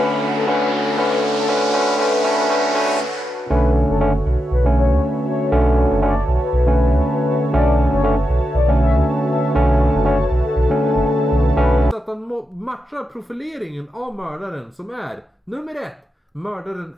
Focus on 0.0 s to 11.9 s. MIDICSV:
0, 0, Header, 1, 8, 480
1, 0, Start_track
1, 0, Key_signature, 2, "minor"
1, 0, Tempo, 504202
1, 1414, Time_signature, 4, 2, 24, 8
1, 11340, End_track
2, 0, Start_track
2, 0, Title_t, "Violin section"
2, 0, Program_c, 0, 48
2, 0, Note_on_c, 0, 83, 81
2, 2854, Note_off_c, 0, 83, 0
2, 11340, End_track
3, 0, Start_track
3, 0, Title_t, "Ambient pad"
3, 0, Program_c, 1, 92
3, 0, Note_on_c, 1, 66, 66
3, 0, Note_on_c, 1, 71, 84
3, 0, Note_on_c, 1, 78, 80
3, 0, Note_on_c, 1, 81, 80
3, 2854, Note_off_c, 1, 66, 0
3, 2854, Note_off_c, 1, 71, 0
3, 2854, Note_off_c, 1, 78, 0
3, 2854, Note_off_c, 1, 81, 0
3, 3335, Note_on_c, 1, 66, 74
3, 3504, Note_on_c, 1, 71, 76
3, 3664, Note_on_c, 1, 76, 82
3, 4066, Note_on_c, 1, 81, 79
3, 11340, Note_off_c, 1, 66, 0
3, 11340, Note_off_c, 1, 71, 0
3, 11340, Note_off_c, 1, 76, 0
3, 11340, Note_off_c, 1, 81, 0
3, 11340, End_track
4, 0, Start_track
4, 0, Title_t, "Soft synth lead"
4, 0, Program_c, 2, 80
4, 0, Note_on_c, 2, 71, 99
4, 167, Note_off_c, 2, 71, 0
4, 348, Note_on_c, 2, 69, 93
4, 437, Note_off_c, 2, 69, 0
4, 454, Note_on_c, 2, 71, 97
4, 646, Note_off_c, 2, 71, 0
4, 828, Note_on_c, 2, 69, 97
4, 917, Note_off_c, 2, 69, 0
4, 934, Note_on_c, 2, 71, 105
4, 1127, Note_off_c, 2, 71, 0
4, 1309, Note_on_c, 2, 69, 97
4, 1398, Note_off_c, 2, 69, 0
4, 1415, Note_on_c, 2, 71, 96
4, 1607, Note_off_c, 2, 71, 0
4, 1654, Note_on_c, 2, 71, 106
4, 1846, Note_off_c, 2, 71, 0
4, 1894, Note_on_c, 2, 71, 101
4, 2087, Note_off_c, 2, 71, 0
4, 2134, Note_on_c, 2, 71, 104
4, 2326, Note_off_c, 2, 71, 0
4, 2375, Note_on_c, 2, 71, 103
4, 2567, Note_off_c, 2, 71, 0
4, 2615, Note_on_c, 2, 71, 102
4, 2807, Note_off_c, 2, 71, 0
4, 3335, Note_on_c, 2, 71, 95
4, 3527, Note_off_c, 2, 71, 0
4, 3709, Note_on_c, 2, 69, 96
4, 3888, Note_off_c, 2, 69, 0
4, 4294, Note_on_c, 2, 71, 87
4, 4432, Note_off_c, 2, 71, 0
4, 4534, Note_on_c, 2, 73, 95
4, 4783, Note_off_c, 2, 73, 0
4, 5015, Note_on_c, 2, 73, 91
4, 5207, Note_off_c, 2, 73, 0
4, 5734, Note_on_c, 2, 74, 96
4, 5927, Note_off_c, 2, 74, 0
4, 6107, Note_on_c, 2, 71, 103
4, 7089, Note_off_c, 2, 71, 0
4, 7173, Note_on_c, 2, 74, 102
4, 7366, Note_off_c, 2, 74, 0
4, 7547, Note_on_c, 2, 73, 100
4, 7727, Note_off_c, 2, 73, 0
4, 8134, Note_on_c, 2, 74, 87
4, 8272, Note_off_c, 2, 74, 0
4, 8373, Note_on_c, 2, 76, 96
4, 8623, Note_off_c, 2, 76, 0
4, 8853, Note_on_c, 2, 76, 91
4, 9046, Note_off_c, 2, 76, 0
4, 9572, Note_on_c, 2, 73, 98
4, 9766, Note_off_c, 2, 73, 0
4, 9947, Note_on_c, 2, 69, 101
4, 10929, Note_off_c, 2, 69, 0
4, 11012, Note_on_c, 2, 71, 98
4, 11206, Note_off_c, 2, 71, 0
4, 11340, End_track
5, 0, Start_track
5, 0, Title_t, "Analog synth pad"
5, 0, Program_c, 3, 89
5, 0, Note_on_c, 3, 50, 77
5, 0, Note_on_c, 3, 66, 71
5, 0, Note_on_c, 3, 69, 69
5, 0, Note_on_c, 3, 71, 83
5, 3296, Note_off_c, 3, 50, 0
5, 3296, Note_off_c, 3, 66, 0
5, 3296, Note_off_c, 3, 69, 0
5, 3296, Note_off_c, 3, 71, 0
5, 3334, Note_on_c, 3, 50, 75
5, 3334, Note_on_c, 3, 66, 71
5, 3334, Note_on_c, 3, 73, 90
5, 3335, Note_on_c, 3, 69, 71
5, 11003, Note_off_c, 3, 73, 0
5, 11013, Note_on_c, 3, 71, 90
5, 11340, Note_off_c, 3, 50, 0
5, 11340, Note_off_c, 3, 66, 0
5, 11340, Note_off_c, 3, 69, 0
5, 11340, Note_off_c, 3, 71, 0
5, 11340, End_track
6, 0, Start_track
6, 0, Title_t, "Tine electric piano"
6, 0, Program_c, 4, 4
6, 0, Note_on_c, 4, 50, 95
6, 0, Note_on_c, 4, 57, 83
6, 0, Note_on_c, 4, 61, 107
6, 427, Note_off_c, 4, 50, 0
6, 428, Note_off_c, 4, 57, 0
6, 430, Note_off_c, 4, 61, 0
6, 450, Note_on_c, 4, 50, 100
6, 453, Note_on_c, 4, 57, 90
6, 456, Note_on_c, 4, 61, 108
6, 907, Note_off_c, 4, 50, 0
6, 908, Note_off_c, 4, 57, 0
6, 910, Note_off_c, 4, 61, 0
6, 930, Note_on_c, 4, 50, 94
6, 933, Note_on_c, 4, 57, 90
6, 936, Note_on_c, 4, 61, 105
6, 1387, Note_off_c, 4, 50, 0
6, 1388, Note_off_c, 4, 57, 0
6, 1390, Note_off_c, 4, 61, 0
6, 1410, Note_on_c, 4, 50, 99
6, 1413, Note_on_c, 4, 57, 92
6, 1416, Note_on_c, 4, 61, 104
6, 1635, Note_off_c, 4, 50, 0
6, 1637, Note_off_c, 4, 57, 0
6, 1638, Note_off_c, 4, 61, 0
6, 1650, Note_on_c, 4, 50, 101
6, 1652, Note_on_c, 4, 57, 91
6, 1656, Note_on_c, 4, 61, 106
6, 1875, Note_off_c, 4, 50, 0
6, 1876, Note_off_c, 4, 57, 0
6, 1878, Note_off_c, 4, 61, 0
6, 1889, Note_on_c, 4, 50, 99
6, 1892, Note_on_c, 4, 57, 91
6, 1896, Note_on_c, 4, 61, 109
6, 2115, Note_off_c, 4, 50, 0
6, 2116, Note_off_c, 4, 57, 0
6, 2118, Note_off_c, 4, 61, 0
6, 2131, Note_on_c, 4, 50, 98
6, 2133, Note_on_c, 4, 57, 92
6, 2136, Note_on_c, 4, 61, 114
6, 2355, Note_off_c, 4, 50, 0
6, 2357, Note_off_c, 4, 57, 0
6, 2358, Note_off_c, 4, 61, 0
6, 2370, Note_on_c, 4, 50, 102
6, 2373, Note_on_c, 4, 57, 93
6, 2376, Note_on_c, 4, 61, 111
6, 2595, Note_off_c, 4, 50, 0
6, 2597, Note_off_c, 4, 57, 0
6, 2598, Note_off_c, 4, 61, 0
6, 2610, Note_on_c, 4, 50, 100
6, 2614, Note_on_c, 4, 57, 97
6, 2616, Note_on_c, 4, 61, 114
6, 2835, Note_off_c, 4, 50, 0
6, 2837, Note_off_c, 4, 57, 0
6, 2838, Note_off_c, 4, 61, 0
6, 3331, Note_on_c, 4, 50, 99
6, 3334, Note_on_c, 4, 57, 91
6, 3337, Note_on_c, 4, 61, 103
6, 3787, Note_off_c, 4, 50, 0
6, 3789, Note_off_c, 4, 57, 0
6, 3790, Note_off_c, 4, 61, 0
6, 3811, Note_on_c, 4, 50, 86
6, 3814, Note_on_c, 4, 57, 81
6, 3817, Note_on_c, 4, 61, 96
6, 3918, Note_off_c, 4, 50, 0
6, 3919, Note_off_c, 4, 57, 0
6, 3921, Note_off_c, 4, 61, 0
6, 4422, Note_on_c, 4, 50, 86
6, 4429, Note_on_c, 4, 57, 80
6, 4435, Note_on_c, 4, 61, 98
6, 5226, Note_off_c, 4, 50, 0
6, 5229, Note_off_c, 4, 57, 0
6, 5232, Note_off_c, 4, 61, 0
6, 5251, Note_on_c, 4, 50, 100
6, 5254, Note_on_c, 4, 57, 91
6, 5257, Note_on_c, 4, 61, 108
6, 5707, Note_off_c, 4, 50, 0
6, 5709, Note_off_c, 4, 57, 0
6, 5710, Note_off_c, 4, 61, 0
6, 5731, Note_on_c, 4, 50, 88
6, 5734, Note_on_c, 4, 57, 79
6, 5738, Note_on_c, 4, 61, 90
6, 5838, Note_off_c, 4, 50, 0
6, 5839, Note_off_c, 4, 57, 0
6, 5841, Note_off_c, 4, 61, 0
6, 6343, Note_on_c, 4, 50, 84
6, 6349, Note_on_c, 4, 57, 75
6, 6355, Note_on_c, 4, 61, 94
6, 7146, Note_off_c, 4, 50, 0
6, 7149, Note_off_c, 4, 57, 0
6, 7152, Note_off_c, 4, 61, 0
6, 7170, Note_on_c, 4, 50, 100
6, 7173, Note_on_c, 4, 57, 88
6, 7176, Note_on_c, 4, 61, 105
6, 7627, Note_off_c, 4, 50, 0
6, 7628, Note_off_c, 4, 57, 0
6, 7630, Note_off_c, 4, 61, 0
6, 7650, Note_on_c, 4, 50, 89
6, 7653, Note_on_c, 4, 57, 78
6, 7657, Note_on_c, 4, 61, 92
6, 7757, Note_off_c, 4, 50, 0
6, 7759, Note_off_c, 4, 57, 0
6, 7760, Note_off_c, 4, 61, 0
6, 8261, Note_on_c, 4, 50, 84
6, 8267, Note_on_c, 4, 57, 81
6, 8274, Note_on_c, 4, 61, 98
6, 9065, Note_off_c, 4, 50, 0
6, 9068, Note_off_c, 4, 57, 0
6, 9071, Note_off_c, 4, 61, 0
6, 9090, Note_on_c, 4, 50, 92
6, 9093, Note_on_c, 4, 57, 89
6, 9096, Note_on_c, 4, 61, 106
6, 9547, Note_off_c, 4, 50, 0
6, 9548, Note_off_c, 4, 57, 0
6, 9550, Note_off_c, 4, 61, 0
6, 9570, Note_on_c, 4, 50, 84
6, 9573, Note_on_c, 4, 57, 78
6, 9576, Note_on_c, 4, 61, 91
6, 9677, Note_off_c, 4, 50, 0
6, 9679, Note_off_c, 4, 57, 0
6, 9680, Note_off_c, 4, 61, 0
6, 10182, Note_on_c, 4, 50, 87
6, 10188, Note_on_c, 4, 57, 77
6, 10194, Note_on_c, 4, 61, 97
6, 10986, Note_off_c, 4, 50, 0
6, 10988, Note_off_c, 4, 57, 0
6, 10991, Note_off_c, 4, 61, 0
6, 11010, Note_on_c, 4, 50, 94
6, 11013, Note_on_c, 4, 57, 88
6, 11016, Note_on_c, 4, 61, 111
6, 11340, Note_off_c, 4, 50, 0
6, 11340, Note_off_c, 4, 57, 0
6, 11340, Note_off_c, 4, 61, 0
6, 11340, End_track
7, 0, Start_track
7, 0, Title_t, "Sub bass"
7, 0, Program_c, 5, 38
7, 3334, Note_on_c, 5, 35, 94
7, 3652, Note_off_c, 5, 35, 0
7, 3709, Note_on_c, 5, 30, 106
7, 4010, Note_off_c, 5, 30, 0
7, 4054, Note_on_c, 5, 35, 88
7, 4153, Note_off_c, 5, 35, 0
7, 4295, Note_on_c, 5, 35, 106
7, 4669, Note_on_c, 5, 38, 83
7, 4683, Note_off_c, 5, 35, 0
7, 4747, Note_off_c, 5, 38, 0
7, 5254, Note_on_c, 5, 35, 103
7, 5572, Note_off_c, 5, 35, 0
7, 5629, Note_on_c, 5, 30, 108
7, 5930, Note_off_c, 5, 30, 0
7, 5974, Note_on_c, 5, 35, 90
7, 6073, Note_off_c, 5, 35, 0
7, 6214, Note_on_c, 5, 35, 105
7, 6589, Note_on_c, 5, 38, 83
7, 6603, Note_off_c, 5, 35, 0
7, 6667, Note_off_c, 5, 38, 0
7, 7174, Note_on_c, 5, 35, 99
7, 7492, Note_off_c, 5, 35, 0
7, 7549, Note_on_c, 5, 30, 109
7, 7850, Note_off_c, 5, 30, 0
7, 7894, Note_on_c, 5, 35, 89
7, 7993, Note_off_c, 5, 35, 0
7, 8134, Note_on_c, 5, 35, 104
7, 8508, Note_on_c, 5, 38, 85
7, 8523, Note_off_c, 5, 35, 0
7, 8586, Note_off_c, 5, 38, 0
7, 9094, Note_on_c, 5, 35, 101
7, 9412, Note_off_c, 5, 35, 0
7, 9468, Note_on_c, 5, 30, 105
7, 9770, Note_off_c, 5, 30, 0
7, 9814, Note_on_c, 5, 35, 89
7, 9913, Note_off_c, 5, 35, 0
7, 10054, Note_on_c, 5, 35, 103
7, 10153, Note_off_c, 5, 35, 0
7, 10428, Note_on_c, 5, 30, 91
7, 10506, Note_off_c, 5, 30, 0
7, 10773, Note_on_c, 5, 35, 90
7, 10959, Note_off_c, 5, 35, 0
7, 11013, Note_on_c, 5, 35, 100
7, 11332, Note_off_c, 5, 35, 0
7, 11340, End_track
8, 0, Start_track
8, 0, Title_t, "Riser"
8, 0, Program_c, 6, 103
8, 0, Note_on_c, 6, 60, 82
8, 2854, Note_off_c, 6, 60, 0
8, 11340, End_track
0, 0, End_of_file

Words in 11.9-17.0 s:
att han matchar profileringen av mördaren som är nummer ett. Mördaren